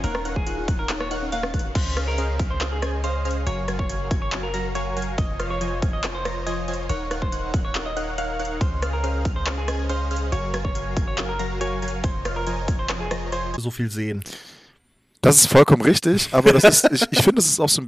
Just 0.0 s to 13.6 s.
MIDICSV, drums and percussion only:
0, 0, Header, 1, 2, 480
1, 0, Start_track
1, 0, Key_signature, -5, "major"
1, 0, Tempo, 428571
1, 43, Time_signature, 4, 2, 24, 8
1, 15206, End_track
2, 0, Start_track
2, 0, Title_t, "Drums"
2, 42, Note_on_c, 9, 42, 88
2, 42, Note_on_c, 9, 51, 49
2, 154, Note_off_c, 9, 42, 0
2, 154, Note_off_c, 9, 51, 0
2, 165, Note_on_c, 9, 37, 83
2, 277, Note_off_c, 9, 37, 0
2, 283, Note_on_c, 9, 42, 68
2, 395, Note_off_c, 9, 42, 0
2, 405, Note_on_c, 9, 36, 61
2, 517, Note_off_c, 9, 36, 0
2, 522, Note_on_c, 9, 42, 88
2, 634, Note_off_c, 9, 42, 0
2, 762, Note_on_c, 9, 36, 103
2, 762, Note_on_c, 9, 42, 69
2, 874, Note_off_c, 9, 36, 0
2, 874, Note_off_c, 9, 42, 0
2, 1002, Note_on_c, 9, 39, 122
2, 1002, Note_on_c, 9, 42, 87
2, 1114, Note_off_c, 9, 39, 0
2, 1114, Note_off_c, 9, 42, 0
2, 1125, Note_on_c, 9, 37, 82
2, 1237, Note_off_c, 9, 37, 0
2, 1243, Note_on_c, 9, 42, 71
2, 1355, Note_off_c, 9, 42, 0
2, 1482, Note_on_c, 9, 42, 88
2, 1594, Note_off_c, 9, 42, 0
2, 1605, Note_on_c, 9, 37, 85
2, 1717, Note_off_c, 9, 37, 0
2, 1722, Note_on_c, 9, 36, 63
2, 1723, Note_on_c, 9, 42, 53
2, 1785, Note_off_c, 9, 42, 0
2, 1785, Note_on_c, 9, 42, 71
2, 1834, Note_off_c, 9, 36, 0
2, 1897, Note_off_c, 9, 42, 0
2, 1962, Note_on_c, 9, 36, 119
2, 1963, Note_on_c, 9, 42, 87
2, 1963, Note_on_c, 9, 49, 113
2, 1963, Note_on_c, 9, 51, 49
2, 2074, Note_off_c, 9, 36, 0
2, 2075, Note_off_c, 9, 42, 0
2, 2075, Note_off_c, 9, 49, 0
2, 2075, Note_off_c, 9, 51, 0
2, 2203, Note_on_c, 9, 37, 64
2, 2203, Note_on_c, 9, 42, 70
2, 2315, Note_off_c, 9, 37, 0
2, 2315, Note_off_c, 9, 42, 0
2, 2443, Note_on_c, 9, 42, 89
2, 2555, Note_off_c, 9, 42, 0
2, 2682, Note_on_c, 9, 36, 114
2, 2683, Note_on_c, 9, 42, 68
2, 2794, Note_off_c, 9, 36, 0
2, 2795, Note_off_c, 9, 42, 0
2, 2923, Note_on_c, 9, 37, 63
2, 2923, Note_on_c, 9, 39, 126
2, 2923, Note_on_c, 9, 42, 88
2, 3035, Note_off_c, 9, 37, 0
2, 3035, Note_off_c, 9, 39, 0
2, 3035, Note_off_c, 9, 42, 0
2, 3163, Note_on_c, 9, 37, 81
2, 3163, Note_on_c, 9, 42, 71
2, 3275, Note_off_c, 9, 37, 0
2, 3275, Note_off_c, 9, 42, 0
2, 3403, Note_on_c, 9, 42, 86
2, 3515, Note_off_c, 9, 42, 0
2, 3643, Note_on_c, 9, 42, 53
2, 3704, Note_off_c, 9, 42, 0
2, 3704, Note_on_c, 9, 42, 69
2, 3816, Note_off_c, 9, 42, 0
2, 3883, Note_on_c, 9, 42, 85
2, 3883, Note_on_c, 9, 51, 49
2, 3995, Note_off_c, 9, 42, 0
2, 3995, Note_off_c, 9, 51, 0
2, 4123, Note_on_c, 9, 37, 63
2, 4123, Note_on_c, 9, 42, 69
2, 4235, Note_off_c, 9, 37, 0
2, 4235, Note_off_c, 9, 42, 0
2, 4245, Note_on_c, 9, 36, 66
2, 4357, Note_off_c, 9, 36, 0
2, 4363, Note_on_c, 9, 42, 81
2, 4475, Note_off_c, 9, 42, 0
2, 4602, Note_on_c, 9, 36, 116
2, 4603, Note_on_c, 9, 42, 67
2, 4714, Note_off_c, 9, 36, 0
2, 4715, Note_off_c, 9, 42, 0
2, 4843, Note_on_c, 9, 39, 126
2, 4843, Note_on_c, 9, 42, 84
2, 4955, Note_off_c, 9, 39, 0
2, 4955, Note_off_c, 9, 42, 0
2, 5083, Note_on_c, 9, 42, 69
2, 5195, Note_off_c, 9, 42, 0
2, 5323, Note_on_c, 9, 42, 84
2, 5435, Note_off_c, 9, 42, 0
2, 5563, Note_on_c, 9, 42, 51
2, 5625, Note_off_c, 9, 42, 0
2, 5625, Note_on_c, 9, 42, 69
2, 5737, Note_off_c, 9, 42, 0
2, 5802, Note_on_c, 9, 36, 126
2, 5803, Note_on_c, 9, 42, 82
2, 5803, Note_on_c, 9, 51, 49
2, 5914, Note_off_c, 9, 36, 0
2, 5915, Note_off_c, 9, 42, 0
2, 5915, Note_off_c, 9, 51, 0
2, 6044, Note_on_c, 9, 37, 59
2, 6044, Note_on_c, 9, 42, 65
2, 6156, Note_off_c, 9, 37, 0
2, 6156, Note_off_c, 9, 42, 0
2, 6283, Note_on_c, 9, 42, 76
2, 6395, Note_off_c, 9, 42, 0
2, 6522, Note_on_c, 9, 36, 112
2, 6523, Note_on_c, 9, 42, 65
2, 6634, Note_off_c, 9, 36, 0
2, 6635, Note_off_c, 9, 42, 0
2, 6763, Note_on_c, 9, 37, 61
2, 6763, Note_on_c, 9, 39, 127
2, 6763, Note_on_c, 9, 42, 81
2, 6875, Note_off_c, 9, 37, 0
2, 6875, Note_off_c, 9, 39, 0
2, 6875, Note_off_c, 9, 42, 0
2, 7003, Note_on_c, 9, 37, 81
2, 7003, Note_on_c, 9, 42, 63
2, 7115, Note_off_c, 9, 37, 0
2, 7115, Note_off_c, 9, 42, 0
2, 7243, Note_on_c, 9, 42, 81
2, 7355, Note_off_c, 9, 42, 0
2, 7482, Note_on_c, 9, 42, 51
2, 7544, Note_off_c, 9, 42, 0
2, 7544, Note_on_c, 9, 42, 65
2, 7656, Note_off_c, 9, 42, 0
2, 7722, Note_on_c, 9, 42, 77
2, 7722, Note_on_c, 9, 51, 49
2, 7834, Note_off_c, 9, 42, 0
2, 7834, Note_off_c, 9, 51, 0
2, 7963, Note_on_c, 9, 37, 60
2, 7963, Note_on_c, 9, 42, 65
2, 8075, Note_off_c, 9, 37, 0
2, 8075, Note_off_c, 9, 42, 0
2, 8085, Note_on_c, 9, 36, 65
2, 8197, Note_off_c, 9, 36, 0
2, 8203, Note_on_c, 9, 42, 78
2, 8315, Note_off_c, 9, 42, 0
2, 8442, Note_on_c, 9, 36, 115
2, 8443, Note_on_c, 9, 42, 62
2, 8554, Note_off_c, 9, 36, 0
2, 8555, Note_off_c, 9, 42, 0
2, 8683, Note_on_c, 9, 39, 127
2, 8683, Note_on_c, 9, 42, 80
2, 8795, Note_off_c, 9, 39, 0
2, 8795, Note_off_c, 9, 42, 0
2, 8923, Note_on_c, 9, 42, 64
2, 9035, Note_off_c, 9, 42, 0
2, 9163, Note_on_c, 9, 42, 77
2, 9275, Note_off_c, 9, 42, 0
2, 9403, Note_on_c, 9, 42, 49
2, 9465, Note_off_c, 9, 42, 0
2, 9465, Note_on_c, 9, 42, 62
2, 9577, Note_off_c, 9, 42, 0
2, 9642, Note_on_c, 9, 36, 121
2, 9643, Note_on_c, 9, 42, 79
2, 9643, Note_on_c, 9, 51, 54
2, 9754, Note_off_c, 9, 36, 0
2, 9755, Note_off_c, 9, 42, 0
2, 9755, Note_off_c, 9, 51, 0
2, 9883, Note_on_c, 9, 37, 65
2, 9883, Note_on_c, 9, 42, 66
2, 9995, Note_off_c, 9, 37, 0
2, 9995, Note_off_c, 9, 42, 0
2, 10123, Note_on_c, 9, 42, 79
2, 10235, Note_off_c, 9, 42, 0
2, 10362, Note_on_c, 9, 36, 113
2, 10363, Note_on_c, 9, 42, 66
2, 10474, Note_off_c, 9, 36, 0
2, 10475, Note_off_c, 9, 42, 0
2, 10602, Note_on_c, 9, 37, 64
2, 10602, Note_on_c, 9, 39, 121
2, 10602, Note_on_c, 9, 42, 78
2, 10714, Note_off_c, 9, 37, 0
2, 10714, Note_off_c, 9, 39, 0
2, 10714, Note_off_c, 9, 42, 0
2, 10842, Note_on_c, 9, 37, 77
2, 10842, Note_on_c, 9, 42, 67
2, 10954, Note_off_c, 9, 37, 0
2, 10954, Note_off_c, 9, 42, 0
2, 11082, Note_on_c, 9, 42, 77
2, 11194, Note_off_c, 9, 42, 0
2, 11323, Note_on_c, 9, 42, 49
2, 11384, Note_off_c, 9, 42, 0
2, 11384, Note_on_c, 9, 42, 66
2, 11496, Note_off_c, 9, 42, 0
2, 11563, Note_on_c, 9, 42, 79
2, 11563, Note_on_c, 9, 51, 53
2, 11675, Note_off_c, 9, 42, 0
2, 11675, Note_off_c, 9, 51, 0
2, 11803, Note_on_c, 9, 37, 67
2, 11803, Note_on_c, 9, 42, 64
2, 11915, Note_off_c, 9, 37, 0
2, 11915, Note_off_c, 9, 42, 0
2, 11925, Note_on_c, 9, 36, 60
2, 12037, Note_off_c, 9, 36, 0
2, 12043, Note_on_c, 9, 42, 80
2, 12155, Note_off_c, 9, 42, 0
2, 12282, Note_on_c, 9, 36, 104
2, 12282, Note_on_c, 9, 42, 67
2, 12394, Note_off_c, 9, 36, 0
2, 12394, Note_off_c, 9, 42, 0
2, 12522, Note_on_c, 9, 39, 116
2, 12522, Note_on_c, 9, 42, 80
2, 12522, Note_on_c, 9, 51, 44
2, 12634, Note_off_c, 9, 39, 0
2, 12634, Note_off_c, 9, 42, 0
2, 12634, Note_off_c, 9, 51, 0
2, 12762, Note_on_c, 9, 42, 67
2, 12874, Note_off_c, 9, 42, 0
2, 13002, Note_on_c, 9, 42, 81
2, 13114, Note_off_c, 9, 42, 0
2, 13242, Note_on_c, 9, 42, 53
2, 13304, Note_off_c, 9, 42, 0
2, 13304, Note_on_c, 9, 42, 67
2, 13416, Note_off_c, 9, 42, 0
2, 13482, Note_on_c, 9, 36, 116
2, 13482, Note_on_c, 9, 42, 87
2, 13482, Note_on_c, 9, 51, 50
2, 13594, Note_off_c, 9, 36, 0
2, 13594, Note_off_c, 9, 42, 0
2, 13594, Note_off_c, 9, 51, 0
2, 13723, Note_on_c, 9, 37, 64
2, 13723, Note_on_c, 9, 42, 70
2, 13835, Note_off_c, 9, 37, 0
2, 13835, Note_off_c, 9, 42, 0
2, 13962, Note_on_c, 9, 42, 85
2, 14074, Note_off_c, 9, 42, 0
2, 14202, Note_on_c, 9, 36, 102
2, 14203, Note_on_c, 9, 42, 69
2, 14314, Note_off_c, 9, 36, 0
2, 14315, Note_off_c, 9, 42, 0
2, 14443, Note_on_c, 9, 37, 68
2, 14443, Note_on_c, 9, 39, 114
2, 14443, Note_on_c, 9, 42, 81
2, 14555, Note_off_c, 9, 37, 0
2, 14555, Note_off_c, 9, 39, 0
2, 14555, Note_off_c, 9, 42, 0
2, 14683, Note_on_c, 9, 37, 90
2, 14683, Note_on_c, 9, 42, 69
2, 14795, Note_off_c, 9, 37, 0
2, 14795, Note_off_c, 9, 42, 0
2, 14922, Note_on_c, 9, 42, 80
2, 15034, Note_off_c, 9, 42, 0
2, 15163, Note_on_c, 9, 42, 54
2, 15206, Note_off_c, 9, 42, 0
2, 15206, End_track
0, 0, End_of_file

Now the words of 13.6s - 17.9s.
so viel sehen. Das ist vollkommen richtig, aber das ist, ich, ich finde, das ist auch so ein